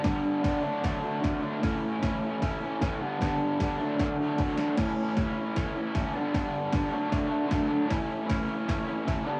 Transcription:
<<
  \new Staff \with { instrumentName = "Overdriven electric guitar" } { \time 4/4 \key a \mixolydian \tempo 4 = 153 <g, d g b d'>4 <d g b d'>8 <d fis a d'>8 <d fis a d'>8 <fis a d'>8 <d fis a d'>8 <fis a d'>8 | <a, e a cis' e'>4 <e a cis' e'>4 <e a cis' e'>8 <a cis' e'>8 <a, e a cis' e'>8 <g, d g b d'>8 | <g, d g b d'>4 <d g b d'>8 <d fis a d'>8 <d fis a d'>8 <fis a d'>8 <d fis a d'>8 <fis a d'>8 | <a, e a cis' e'>4 <e a cis' e'>4 <e a cis' e'>8 <a cis' e'>8 <a, e a cis' e'>8 <g, d g b d'>8 |
<g, d g b d'>4 <d g b d'>8 <d fis a d'>8 <d fis a d'>8 <fis a d'>8 <d fis a d'>8 <fis a d'>8 | <a, e a cis' e'>4 <e a cis' e'>4 <e a cis' e'>8 <a cis' e'>8 <a, e a cis' e'>8 <g, d g b d'>8 | }
  \new DrumStaff \with { instrumentName = "Drums" } \drummode { \time 4/4 <hho bd sn>4 <hho bd sn>4 <hho bd sn>4 <hho bd sn>4 | <hho bd sn>4 <hho bd sn>4 <hho bd sn>4 <hho bd sn>4 | <hho bd sn>4 <hho bd sn>4 <hho bd sn>4 <hho bd sn>8 sn8 | <cymc bd sn>4 <hho bd sn>4 <hho bd sn>4 <hho bd sn>4 |
<hho bd sn>4 <hho bd sn>4 <hho bd sn>4 <hho bd sn>4 | <hho bd sn>4 <hho bd sn>4 <hho bd sn>4 <hho bd sn>4 | }
>>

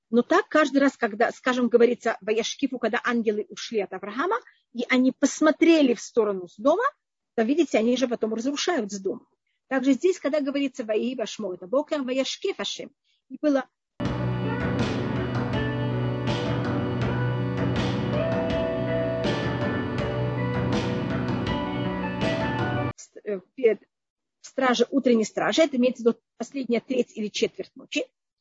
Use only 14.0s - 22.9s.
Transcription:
<<
  \new Staff \with { instrumentName = "Electric slide guitar" } { \time 4/4 \key b \minor \tempo 4 = 81 d''8 b'8 a'8 fis'8 a'4 b'4 | b'8 r4 <b' e''>8 <b' e''>8 <b' e''>8 <a' d''>8 <a' d''>8 | <a' d''>8 b'4 r8 b''16 fis''16 b''16 a''16 e''16 a''16 fis''16 d''16 | }
  \new Staff \with { instrumentName = "Transistor combo organ" } { \time 4/4 \key b \minor <fis d' b'>1~ | <fis d' b'>1~ | <fis d' b'>1 | }
  \new Staff \with { instrumentName = "Clean electric guitar" } { \clef bass \time 4/4 \key b \minor <b,, b, fis d'>8 fis,8 fis8 b,8 d'8 fis8 d'8 b,8 | b,,8 fis,8 fis8 b,8 d'8 fis8 d'8 b,8 | b,,8 fis,8 fis8 b,8 d'8 fis8 d'8 b,8 | }
  \new Staff \with { instrumentName = "Harmonium" } { \clef bass \time 4/4 \key b \minor b,1 | b,1~ | b,1 | }
  \new Staff \with { instrumentName = "Fingered electric bass" } { \clef bass \time 4/4 \key b \minor b,,8 r16 fis,,8 d,16 r16 b,,8. b,,16 r16 a,,8 fis,,8 | b,,8 r16 fis,,8 d,16 r16 b,,8. b,,16 r16 a,,8 fis,,8 | b,,8 r16 fis,,8 d,16 r16 b,,8. b,,16 r16 a,,8 fis,,8 | }
  \new DrumStaff \with { instrumentName = "Drums" } \drummode { \time 4/4 <bd tomfh>8. tomfh16 <bd sn toml>8 tomfh16 toml16 <bd tomfh>4 <bd sn>16 tomfh16 toml8 | <bd tomfh>8. tomfh16 <bd sn toml>8 tomfh16 toml16 <bd tomfh>4 <bd sn>16 tomfh16 toml8 | <bd tomfh>8. tomfh16 <bd sn toml>8 tomfh16 toml16 <bd tomfh>4 <bd sn>16 tomfh16 toml8 | }
>>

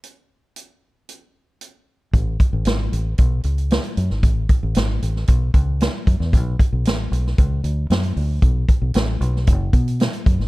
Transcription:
<<
  \new Staff \with { instrumentName = "Fingered electric bass" } { \clef bass \time 4/4 \key a \major \tempo 4 = 114 r1 | a,,8 r16 a,,16 gis,,8 a,,8 b,,8 cis,8. r16 fis,16 gis,,16 | a,,8 r16 a,,16 gis,,8 a,,8 b,,8 cis,8. r16 fis,16 e,16 | b,,8 r16 b,,16 a,,8 b,,8 cis,8 d,8 fis,8 d,8 |
b,,8 r16 b,,16 a,,8 b,,8 fis,,8 b,8. r16 fis,16 gis,,16 | }
  \new DrumStaff \with { instrumentName = "Drums" } \drummode { \time 4/4 hh4 hh4 hh4 hh4 | <hh bd>8 <hh bd>8 <hh sn>8 hh8 <hh bd>8 hh16 hh16 <hh sn>16 hh16 hh16 sn16 | <hh bd>8 <hh bd>8 <hh sn>8 hh16 sn16 <hh bd>8 <hh bd>8 <hh sn>8 <hh bd>16 sn16 | <hh bd>8 <hh bd>8 <hh sn>8 hh16 sn16 <hh bd>8 hh8 <hh sn>16 hh16 hho8 |
<hh bd>8 <hh bd>8 <hh sn>8 hh16 sn16 <hh bd>8 <hh bd>16 hh16 <hh sn>16 hh16 <hh bd>16 sn16 | }
>>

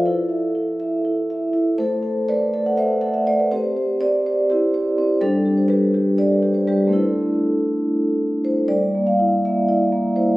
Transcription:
\new Staff \with { instrumentName = "Vibraphone" } { \time 7/8 \key a \minor \tempo 4 = 122 << { <e' a'>2 r4. | <a' c''>4 <b' d''>8. fis''16 <c'' e''>8 fis''16 e''16 d''16 b'16 | <g' c''>4 <g' d''>4 <e' g'>4. | <d' a'>8. c''16 <g' b'>4 <b' d''>8. c''16 <g' b'>8 |
<e' a'>2. c''8 | \key c \dorian d''8. f''8. e''8 d''4 c''8 | } \\ { r8 e''8 e'8 e''8 e'8 e''8 e'8 | a8 a'8 a8 a'8 a8 a'8 a8 | c'8 c''8 c'8 c''8 c'8 c''8 c'8 | g8 g'8 g8 g'8 g8 g'8 g8 |
<a c' d'>2.~ <a c' d'>8 | g8 bes8 e'8 bes8 e'8 bes8 e'8 | } >> }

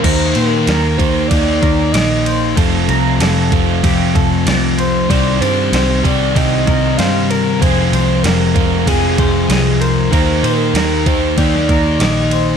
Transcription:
<<
  \new Staff \with { instrumentName = "Soft synth lead" } { \time 4/4 \key ees \major \tempo 4 = 95 c''8 bes'4 c''8 d''4 ees''8. r16 | r2. r8 c''8 | d''8 c''4 d''8 ees''4 f''8 bes'8 | c''4 bes'4 aes'4. bes'8 |
c''8 bes'4 c''8 d''4 ees''8. r16 | }
  \new Staff \with { instrumentName = "Clean electric guitar" } { \time 4/4 \key ees \major bes'8 c''8 bes'4 g'8 bes'8 d'''8 c''8 | a'8 bes''8 a'4 g'8 a'8 d''8 c''8 | c''8 d''8 c''4 g'8 bes'8 c''8 bes'8 | aes'8 c''8 bes'4 aes'8 c''8 ees''8 c''8 |
bes'8 c''8 bes'4 g'8 bes'8 d'''8 c''8 | }
  \new Staff \with { instrumentName = "Overdriven electric guitar" } { \time 4/4 \key ees \major <ees bes ees' g'>4. <ees bes ees' g'>2~ <ees bes ees' g'>8 | <f a c' f'>4. <f a c' f'>2~ <f a c' f'>8 | <c ees g c' g'>4. <c ees g c' g'>2~ <c ees g c' g'>8 | <f aes c' f'>4. <f aes c' f'>2~ <f aes c' f'>8 |
<ees bes ees' g'>4. <ees bes ees' g'>2~ <ees bes ees' g'>8 | }
  \new Staff \with { instrumentName = "Distorted electric guitar" } { \clef bass \time 4/4 \key ees \major <ees bes ees'>2 <ees bes ees'>2 | <f, c f>2 <f, c f>2 | <c g c'>2 <c g c'>2 | <f, c f>2 <f, c f>2 |
<ees bes ees'>2 <ees bes ees'>2 | }
  \new Staff \with { instrumentName = "Picked electric bass" } { \clef bass \time 4/4 \key ees \major ees,8 bes,8 ees,8 ees,8 ees,8 ees,8 bes,,4 | f,,8 c,8 f,,8 f,,8 f,,8 f,,8 c,4 | c,8 g,8 c,8 c,8 c,8 c,8 g,4 | f,,8 c,8 f,,8 f,,8 f,,8 f,,8 c,4 |
ees,8 bes,8 ees,8 ees,8 ees,8 ees,8 bes,,4 | }
  \new DrumStaff \with { instrumentName = "Drums" } \drummode { \time 4/4 <cymc bd cymr>8 cymr8 <cymr sn>8 <bd cymr>8 <bd cymr>8 <bd cymr>8 <cymr sn>8 cymr8 | <bd cymr>8 cymr8 <cymr sn>8 <bd cymr>8 <bd cymr>8 <bd cymr>8 <cymr sn>8 cymr8 | <bd cymr>8 cymr8 <cymr sn>8 <bd cymr>8 <bd cymr>8 <bd cymr>8 <cymr sn>8 cymr8 | <bd cymr>8 cymr8 <cymr sn>8 <bd cymr>8 <bd cymr>8 <bd cymr>8 <cymr sn>8 cymr8 |
<bd cymr>8 cymr8 <cymr sn>8 <bd cymr>8 <bd cymr>16 sn16 <bd cymr>8 <cymr sn>8 cymr8 | }
>>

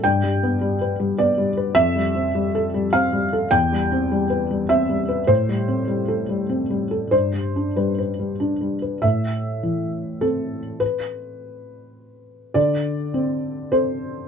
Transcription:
<<
  \new Staff \with { instrumentName = "Felt piano" } { \time 3/4 \key a \minor \tempo 4 = 102 g''2 d''8 r8 | e''2 f''4 | g''2 e''4 | c''2. |
c''4 b'4. r8 | e''2 a'4 | b'2. | d''2 c''4 | }
  \new Staff \with { instrumentName = "Felt piano" } { \clef bass \time 3/4 \key a \minor \tuplet 3/2 { g,8 g8 b8 g8 b'8 g8 b8 g8 b'8 } | \tuplet 3/2 { f,8 g8 c'8 g8 a'8 g8 c'8 g8 a'8 } | \tuplet 3/2 { e,8 g8 c'8 g8 b'8 g8 c'8 g8 b'8 } | \tuplet 3/2 { a,8 g8 c'8 g8 a'8 g8 c'8 g8 a'8 } |
\tuplet 3/2 { g,8 g8 d'8 g8 b'8 g8 d'8 g8 b'8 } | a,4 e4 c'4~ | c'2. | d4 c'4 <c' a'>4 | }
>>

